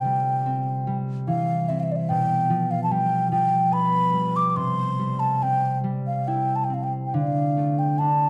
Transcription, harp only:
0.00 2.14 C3 medium
0.00 1.72 A3 soft
0.00 1.33 F4 soft
0.00 1.00 A4 soft
0.05 0.86 G3 soft
0.46 1.69 C4 soft
0.87 2.14 G3 medium
1.27 2.14 E3 soft
1.69 2.16 C4 soft
2.10 4.61 B2 medium
2.50 3.31 F3 soft
2.91 4.12 G3 medium
3.32 4.61 F3 medium
3.72 4.62 B3 medium
4.13 4.61 G3 medium
4.56 7.18 C3 medium
4.99 5.83 G3 soft
5.42 6.70 C4 soft
5.84 7.18 G3 soft
6.28 8.29 E4 soft
6.70 8.29 C4 soft
7.14 8.29 D3 medium
7.57 8.29 A3 soft
8.00 8.29 D4 soft

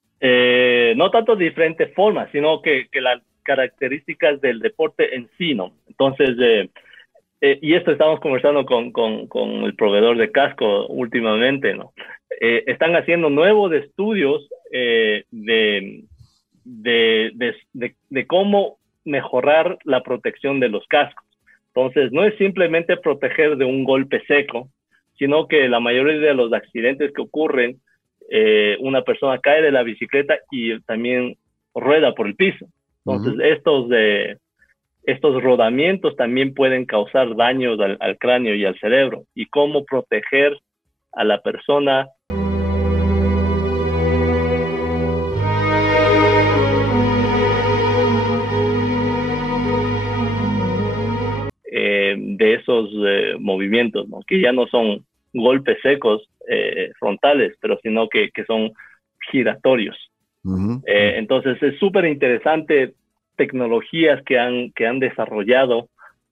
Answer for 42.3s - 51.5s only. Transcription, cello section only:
42.33 43.87 G3 soft
43.87 45.00 B3 medium
45.42 46.53 D#4 medium
46.56 46.95 C#4 medium
46.94 48.10 B3 medium
48.10 48.48 A#3 soft
48.49 50.18 B3 soft
50.22 50.41 A#3 soft
50.41 50.60 G#3 soft
50.60 50.80 F#3 soft
50.78 50.98 G#3 soft
50.99 51.18 A#3 soft
51.17 51.37 B3 soft
51.36 51.50 C#4 soft

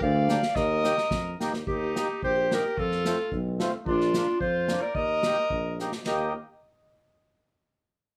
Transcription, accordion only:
0.28 0.40 A#3 medium
0.28 0.41 D4 medium
0.28 0.41 G4 medium
0.84 0.96 A#3 medium
0.84 0.96 D#4 medium
0.84 0.96 G4 medium
1.40 1.52 A#3 medium
1.40 1.52 D#4 medium
1.40 1.53 G4 medium
1.96 2.08 A#3 medium
1.96 2.08 D#4 medium
1.96 2.08 G4 medium
2.52 2.63 A#3 medium
2.52 2.64 D#4 soft
2.52 2.64 G4 medium
3.05 3.17 A3 medium
3.05 3.17 C4 medium
3.05 3.18 F4 medium
3.59 3.72 A3 medium
3.59 3.72 C4 medium
3.59 3.72 F4 medium
4.16 4.27 A#3 medium
4.16 4.27 D4 medium
4.16 4.27 F4 medium
4.68 4.80 A#3 medium
4.68 4.81 D4 medium
4.68 4.81 F4 medium
5.25 5.36 A#3 medium
5.25 5.36 D#4 medium
5.25 5.37 G4 medium
5.80 5.91 A#3 medium
5.80 5.92 D#4 medium
5.80 5.92 G4 medium
6.06 6.33 A#3 medium
6.06 6.33 D#4 medium
6.06 6.33 G4 medium

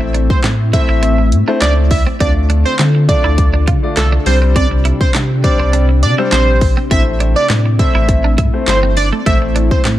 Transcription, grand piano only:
0.00 0.36 A3 medium
0.00 0.36 C4 medium
0.00 0.36 E4 medium
0.00 0.36 C5 medium
0.73 1.16 A3 medium
0.73 1.16 C4 medium
0.73 1.16 E4 medium
0.73 1.16 C5 loud
1.48 1.89 A3 medium
1.48 1.89 C4 medium
1.48 1.89 E4 medium
1.48 1.89 C5 loud
2.20 2.71 A3 medium
2.20 2.71 D4 medium
2.20 2.71 F4 medium
2.20 2.71 D5 medium
3.09 3.51 A3 medium
3.09 3.51 D4 medium
3.09 3.51 F4 medium
3.09 3.51 D5 medium
3.83 4.24 A3 medium
3.83 4.24 D4 medium
3.83 4.24 F4 medium
3.83 4.24 D5 medium
4.26 5.21 G3 medium
4.26 5.21 C4 medium
4.26 5.21 D4 medium
4.26 5.21 C5 medium
5.44 5.86 G3 medium
5.44 5.87 C4 medium
5.44 5.87 D4 medium
5.44 5.87 C5 medium
6.18 6.59 G3 medium
6.18 6.59 C4 medium
6.18 6.60 D4 medium
6.18 6.60 C5 loud
6.91 7.42 A3 medium
6.91 7.42 C4 medium
6.91 7.42 E4 medium
6.91 7.42 C5 medium
7.79 8.22 A3 medium
7.79 8.22 C4 medium
7.79 8.22 E4 medium
7.79 8.22 C5 medium
8.53 8.95 A3 medium
8.53 8.95 C4 medium
8.53 8.95 E4 medium
8.53 8.95 C5 medium
9.26 9.77 A3 medium
9.26 9.77 C4 medium
9.26 9.77 E4 medium
9.26 9.77 C5 medium

